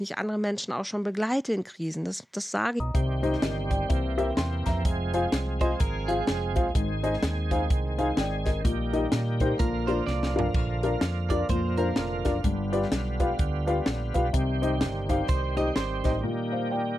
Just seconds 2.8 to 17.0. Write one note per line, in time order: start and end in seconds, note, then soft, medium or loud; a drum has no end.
2.80 2.92 B1 medium
2.80 2.91 D#5 medium
2.80 3.21 A#5 soft
2.80 3.20 D#6 medium
2.94 3.35 C2 loud
2.94 3.66 C3 medium
2.94 3.89 D#3 medium
2.94 3.89 G3 medium
2.94 6.71 C4 medium
2.94 4.83 G4 medium
2.94 kick loud
2.94 closed hi-hat medium
3.23 3.32 D#4 medium
3.23 3.32 G4 medium
3.23 3.33 C5 medium
3.23 3.33 D#5 medium
3.23 closed hi-hat medium
3.33 snare soft
3.42 3.83 G1 loud
3.42 3.70 A#4 medium
3.42 3.69 D#5 medium
3.42 snare loud
3.42 closed hi-hat medium
3.71 4.16 D5 soft
3.71 4.16 G5 medium
3.71 kick medium
3.71 closed hi-hat medium
3.89 4.30 C2 medium
3.89 4.61 C3 medium
3.89 4.84 E3 medium
3.89 4.84 A#3 medium
3.89 kick loud
3.89 closed hi-hat medium
4.18 4.27 G4 medium
4.18 4.27 A#4 medium
4.18 4.27 C5 medium
4.18 4.28 E5 medium
4.18 closed hi-hat medium
4.37 4.62 E2 medium
4.37 4.65 G5 medium
4.37 4.64 C6 medium
4.37 snare loud
4.37 closed hi-hat medium
4.66 4.82 F2 medium
4.66 5.11 E5 medium
4.66 5.11 A#5 medium
4.66 kick medium
4.66 snare soft
4.66 closed hi-hat medium
4.85 5.25 F1 loud
4.85 6.73 F3 medium
4.85 8.61 G#3 medium
4.85 8.61 G#4 medium
4.85 kick loud
4.85 closed hi-hat medium
5.14 5.23 F4 medium
5.14 5.23 G#4 medium
5.14 5.23 C5 medium
5.14 5.23 F5 medium
5.14 closed hi-hat medium
5.32 5.73 C2 loud
5.32 snare loud
5.32 closed hi-hat medium
5.61 5.70 F4 medium
5.61 5.70 G#4 medium
5.61 5.70 C5 medium
5.61 5.80 C5 medium
5.61 5.70 D#5 medium
5.61 kick medium
5.61 closed hi-hat medium
5.80 6.21 G#1 medium
5.80 6.07 A#4 medium
5.80 kick loud
5.80 closed hi-hat medium
6.08 6.18 F4 medium
6.08 6.71 G#4 medium
6.08 6.18 G#4 medium
6.08 6.18 C5 medium
6.08 6.18 F5 medium
6.08 closed hi-hat medium
6.27 6.57 F1 medium
6.27 snare loud
6.27 closed hi-hat medium
6.56 6.73 A#1 medium
6.56 6.65 F4 medium
6.56 6.65 G#4 medium
6.56 6.65 C5 medium
6.56 6.65 F5 medium
6.56 kick medium
6.56 closed hi-hat medium
6.75 7.15 G#1 loud
6.75 7.47 G#2 medium
6.75 9.57 D#3 medium
6.75 8.63 C4 medium
6.75 kick medium
6.75 closed hi-hat medium
7.03 7.13 D#4 medium
7.03 7.13 G#4 medium
7.03 7.13 C5 medium
7.03 7.13 D#5 medium
7.03 closed hi-hat medium
7.13 snare soft
7.23 7.70 D#2 medium
7.23 snare loud
7.23 closed hi-hat medium
7.51 7.60 D#4 medium
7.51 7.61 G#4 medium
7.51 7.61 C5 medium
7.51 7.61 F5 medium
7.51 kick medium
7.51 closed hi-hat medium
7.70 8.10 C2 medium
7.70 kick loud
7.70 closed hi-hat medium
7.98 8.08 D#4 medium
7.98 8.08 G#4 medium
7.98 8.08 C5 medium
7.98 8.08 F5 medium
7.98 closed hi-hat medium
8.17 8.65 G#1 medium
8.17 8.45 D5 medium
8.17 8.45 G5 medium
8.17 snare medium
8.17 closed hi-hat medium
8.46 8.91 A#4 soft
8.46 8.91 D#5 medium
8.46 kick medium
8.46 snare soft
8.46 closed hi-hat medium
8.64 9.05 A#1 loud
8.64 9.36 A#2 medium
8.64 9.59 G3 medium
8.64 12.40 A#3 medium
8.64 9.59 G4 medium
8.64 kick loud
8.64 closed hi-hat medium
8.93 9.03 D#4 medium
8.93 9.03 G4 medium
8.93 9.03 A#4 medium
8.93 9.03 D#5 medium
8.93 closed hi-hat medium
9.12 9.53 A#2 medium
9.12 snare loud
9.12 closed hi-hat loud
9.40 9.50 D#4 medium
9.40 9.50 G4 medium
9.40 9.51 A#4 medium
9.40 9.50 C5 medium
9.40 kick medium
9.40 closed hi-hat medium
9.59 10.00 A#1 medium
9.59 10.31 A#2 medium
9.59 14.30 D3 medium
9.59 12.42 F3 medium
9.59 14.30 F4 medium
9.59 9.87 A#4 medium
9.59 kick loud
9.59 closed hi-hat medium
9.87 9.97 D4 medium
9.87 9.98 F4 medium
9.87 9.98 A#4 medium
9.87 10.06 C5 medium
9.87 9.98 D5 medium
9.87 closed hi-hat medium
10.07 10.47 C2 medium
10.07 10.52 D5 medium
10.07 snare soft
10.23 snare medium
10.35 10.45 D4 medium
10.35 10.45 F4 medium
10.35 10.45 A#4 medium
10.35 10.45 F5 medium
10.35 floor tom medium
10.54 10.95 A#1 loud
10.54 kick loud
10.54 splash medium
10.83 10.93 D4 medium
10.83 10.93 F4 medium
10.83 10.93 A#4 medium
10.83 10.93 F5 medium
10.83 closed hi-hat medium
11.01 11.42 F2 loud
11.01 snare loud
11.01 closed hi-hat medium
11.30 11.40 D4 medium
11.30 11.40 F4 medium
11.30 11.40 A#4 medium
11.30 11.48 D5 medium
11.30 11.41 D5 medium
11.30 kick medium
11.30 closed hi-hat medium
11.49 11.90 F2 medium
11.49 12.22 A#2 medium
11.49 11.77 C5 medium
11.49 kick loud
11.49 closed hi-hat medium
11.77 11.88 D4 medium
11.77 11.88 F4 medium
11.77 12.41 A#4 medium
11.77 11.88 A#4 medium
11.77 11.88 C5 medium
11.77 closed hi-hat medium
11.96 12.21 F1 medium
11.96 snare medium
11.96 closed hi-hat medium
12.25 12.42 F#1 medium
12.25 12.35 D4 medium
12.25 12.35 F4 medium
12.25 12.35 A#4 medium
12.25 12.35 D5 medium
12.25 kick medium
12.25 snare soft
12.25 closed hi-hat medium
12.44 12.84 G1 loud
12.44 13.16 G2 medium
12.44 16.98 G3 medium
12.44 14.32 B3 medium
12.44 kick loud
12.44 closed hi-hat loud
12.72 12.82 F4 medium
12.72 12.82 G4 medium
12.72 12.82 B4 medium
12.72 12.82 D5 medium
12.72 closed hi-hat medium
12.82 snare soft
12.92 13.32 B1 medium
12.92 snare loud
12.92 closed hi-hat medium
13.20 13.30 F4 medium
13.20 13.30 G4 medium
13.20 13.30 B4 medium
13.20 13.30 F5 medium
13.20 kick medium
13.20 closed hi-hat medium
13.39 13.80 D2 medium
13.39 kick loud
13.39 closed hi-hat medium
13.67 13.77 F4 medium
13.67 13.77 G4 medium
13.67 13.77 B4 medium
13.67 13.77 F5 medium
13.67 closed hi-hat medium
13.86 14.11 A#1 medium
13.86 snare loud
13.86 closed hi-hat medium
14.14 14.31 B1 medium
14.14 14.24 F4 medium
14.14 14.24 G4 medium
14.14 14.24 B4 medium
14.14 14.24 F5 medium
14.14 kick medium
14.14 closed hi-hat medium
14.33 14.83 C2 loud
14.33 15.05 C3 medium
14.33 16.98 D#3 medium
14.33 16.22 C4 medium
14.33 16.98 G4 medium
14.33 kick loud
14.33 closed hi-hat loud
14.62 14.72 D#4 medium
14.62 14.72 G4 medium
14.62 14.72 C5 medium
14.62 14.72 D#5 medium
14.62 closed hi-hat medium
14.81 15.22 G1 medium
14.81 snare loud
14.81 closed hi-hat medium
15.09 15.19 D#4 medium
15.09 15.19 G4 medium
15.09 15.19 C5 medium
15.09 15.19 F5 medium
15.09 kick medium
15.09 closed hi-hat medium
15.28 15.69 C2 medium
15.28 15.56 C5 medium
15.28 kick loud
15.28 closed hi-hat medium
15.57 15.66 D#4 medium
15.57 15.66 G4 medium
15.57 15.67 C5 medium
15.57 15.67 D#5 medium
15.57 15.75 D#5 medium
15.57 closed hi-hat medium
15.76 16.00 G#1 medium
15.76 16.21 C5 medium
15.76 snare medium
15.76 closed hi-hat medium
16.04 16.21 A1 medium
16.04 16.14 D#4 medium
16.04 16.14 G4 medium
16.04 16.14 C5 medium
16.04 16.14 D#5 medium
16.04 kick medium
16.04 snare soft
16.04 closed hi-hat medium
16.23 16.95 A#2 medium
16.23 16.98 A#2 medium
16.23 16.98 A#3 medium
16.52 16.70 C5 soft
16.52 16.70 F5 medium
16.71 16.98 D5 medium
16.71 16.98 G5 medium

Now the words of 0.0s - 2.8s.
nicht andere Menschen auch schon begleite in Krisen. Das, das sage